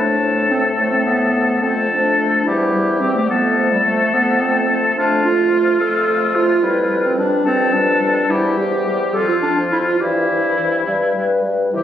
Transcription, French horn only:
0.00 0.19 A3 soft
0.20 0.48 A3 soft
0.49 0.76 A3 soft
0.77 1.04 A3 soft
1.06 1.33 A3 soft
1.34 1.61 A3 soft
1.62 1.89 A3 soft
1.90 2.17 A3 soft
2.19 2.46 A3 soft
2.46 2.73 G3 soft
2.74 3.01 G3 soft
3.02 3.29 G3 soft
3.30 3.57 A3 soft
3.59 3.86 A3 soft
3.86 4.13 A3 soft
4.15 4.41 A3 soft
4.42 4.69 A3 soft
4.69 4.96 A3 soft
4.97 5.24 A3 medium
5.25 5.52 A3 soft
5.53 5.79 A3 soft
5.80 6.07 A3 soft
6.09 6.34 A3 soft
6.35 6.62 A3 soft
6.63 6.90 G3 medium
6.90 7.16 G3 soft
7.17 7.45 G3 medium
7.46 7.73 G3 soft
7.73 8.01 G3 soft
8.02 8.29 G3 soft
8.30 8.58 G3 medium
8.59 8.86 G3 soft
8.87 9.14 G3 soft
9.15 9.43 F3 soft
9.43 9.72 F3 soft
9.73 10.01 F3 soft
10.02 10.30 E3 soft
10.30 10.58 E3 soft
10.59 10.87 E3 soft
10.87 11.16 G3 soft
11.16 11.44 G3 soft
11.45 11.73 G3 soft
11.73 11.84 E4 medium

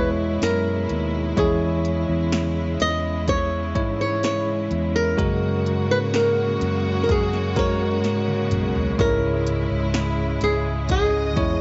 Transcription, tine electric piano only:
0.00 1.30 G#3 medium
0.00 1.30 E4 medium
0.00 1.30 C#5 medium
1.37 2.76 E3 soft
1.37 3.18 G#3 medium
1.37 3.18 E4 medium
1.37 3.19 C#5 medium
3.75 5.11 G#3 medium
3.75 5.11 E4 medium
3.75 5.11 C#5 medium
5.17 6.57 C#3 soft
5.17 6.99 G#3 medium
5.17 6.99 F#4 medium
5.17 6.99 A#4 medium
7.56 8.92 G#3 medium
7.56 8.92 F#4 medium
7.56 8.92 A#4 medium
8.98 10.38 G#2 medium
8.98 10.80 G#3 medium
8.98 10.80 E4 medium
8.98 10.80 C#5 medium
11.36 11.60 G#3 medium
11.36 11.60 E4 medium
11.36 11.60 C#5 medium

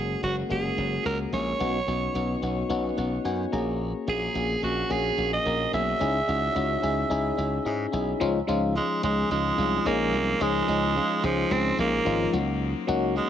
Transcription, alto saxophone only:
0.00 0.19 G#4 medium
0.24 0.36 F#4 medium
0.51 1.02 G#4 medium
1.06 1.18 A#4 loud
1.34 2.39 C#5 loud
4.09 4.60 G#4 medium
4.64 4.93 F#4 medium
4.92 5.32 G#4 medium
5.33 5.71 D#5 loud
5.74 7.62 E5 loud
8.77 9.02 G#3 medium
9.04 9.29 G#3 medium
9.31 9.88 G#3 medium
9.87 10.43 A#3 loud
10.42 11.26 G#3 loud
11.25 11.54 F3 loud
11.52 11.79 C4 loud
11.80 12.30 A#3 loud
13.17 13.29 G#3 medium

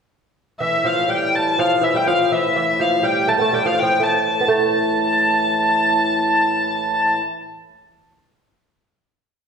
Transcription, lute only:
0.60 0.83 E3 medium
0.84 1.08 F3 medium
1.08 1.58 G3 medium
1.59 1.83 F3 medium
1.81 1.94 E3 medium
1.94 2.07 G3 medium
2.07 2.32 F3 medium
2.32 2.55 E3 medium
2.56 2.81 E3 medium
2.79 3.02 F3 medium
3.03 3.28 G3 medium
3.28 3.37 A3 medium
3.38 3.53 A3 medium
3.38 3.41 B3 medium
3.53 3.65 G3 medium
3.65 3.73 F3 medium
3.74 3.81 F3 medium
3.82 4.01 F3 medium
4.00 4.34 A3 medium
4.41 4.48 B3 medium
4.48 7.85 A3 medium

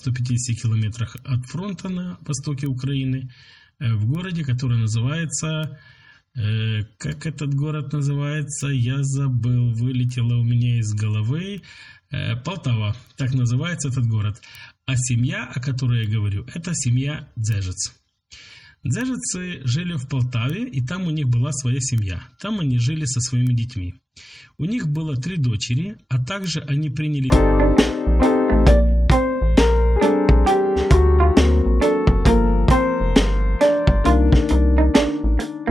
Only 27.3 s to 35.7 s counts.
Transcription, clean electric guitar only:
27.32 muted clean electric guitar stroke soft
27.60 27.73 D4 medium
27.77 muted clean electric guitar stroke soft
28.22 28.44 C4 medium
28.50 28.63 A3 medium
28.67 28.88 A#3 medium
29.12 29.33 C4 medium
30.01 30.23 D4 medium
30.46 30.68 G4 medium
30.92 muted clean electric guitar stroke soft
31.20 31.33 F4 medium
31.81 32.03 D4 medium
32.27 32.48 A#3 medium
32.71 32.92 C4 medium
33.61 33.82 D4 medium
34.06 34.27 F4 medium
34.51 muted clean electric guitar stroke soft
34.78 34.91 D#4 medium
34.94 35.16 D4 medium
35.39 muted clean electric guitar stroke soft
35.67 35.70 A#3 medium

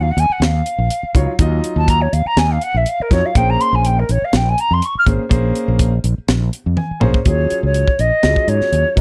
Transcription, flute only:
0.02 0.12 F5 medium
0.11 0.21 F#5 medium
0.19 0.33 G#5 loud
0.32 0.45 F#5 medium
0.43 1.40 F5 medium
1.77 1.90 A5 medium
1.89 2.03 A#5 loud
2.01 2.14 C#5 medium
2.13 2.28 F5 medium
2.26 2.40 A#5 medium
2.38 2.53 G#5 medium
2.51 2.65 F5 medium
2.63 2.78 F#5 loud
2.77 2.90 E5 medium
2.89 3.03 F5 loud
3.02 3.14 A#4 medium
3.13 3.27 C#5 medium
3.25 3.38 F5 medium
3.37 3.51 G5 loud
3.50 3.62 A#5 medium
3.61 3.76 C6 loud
3.75 3.87 G#5 medium
3.86 4.01 G5 medium
3.99 4.12 A#4 medium
4.11 4.26 C#5 medium
4.24 4.38 F5 medium
4.36 4.50 G5 medium
4.49 4.61 G#5 medium
4.60 4.75 A#5 medium
4.73 4.86 C6 medium
4.85 4.96 C#6 medium
4.98 5.04 F6 loud
7.27 7.61 C#5 medium
7.65 8.01 C#5 medium
8.00 8.50 D#5 medium
8.48 8.97 C#5 medium

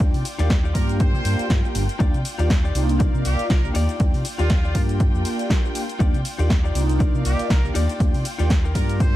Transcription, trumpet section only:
0.75 0.95 A#4 loud
1.00 1.50 C5 loud
3.25 3.45 G4 medium
3.50 3.70 A#4 loud
4.39 4.81 F4 loud
7.25 7.45 G4 medium
7.50 7.70 A#4 loud
8.75 8.95 A#4 medium
9.00 9.15 C5 medium

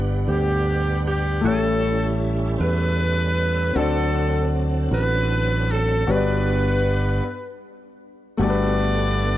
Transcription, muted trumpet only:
0.30 1.03 G4 medium
1.10 1.48 G4 medium
1.47 2.23 A4 medium
2.59 3.78 B4 loud
3.76 4.54 A4 medium
4.93 5.73 B4 medium
5.71 6.13 A4 medium
6.11 7.64 B4 medium
8.43 9.37 D5 loud

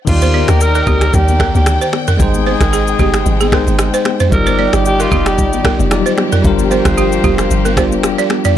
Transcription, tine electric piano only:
0.05 2.15 D#3 medium
0.05 2.15 D#4 medium
0.05 0.15 F4 soft
0.10 2.17 D5 medium
0.15 2.19 G4 medium
2.17 3.49 G#3 medium
2.17 3.49 D#4 medium
2.17 3.50 G5 medium
2.22 3.51 C5 medium
3.51 4.32 G#3 medium
3.51 4.30 D#4 medium
3.51 4.33 C5 medium
3.51 4.32 G5 medium
4.30 5.87 G3 medium
4.30 5.88 D#4 medium
4.30 5.89 F4 medium
4.35 5.90 D5 medium
5.90 5.98 F#3 medium
5.90 6.44 D#4 medium
5.90 6.44 F4 medium
5.90 6.45 D5 medium
5.97 6.41 G3 medium
6.42 7.73 G3 medium
6.42 7.74 D4 medium
6.42 7.75 F4 medium
6.47 7.76 A#4 medium
7.76 8.56 G3 medium
7.76 8.57 D4 medium
7.76 8.57 F4 medium
7.76 8.56 G4 medium

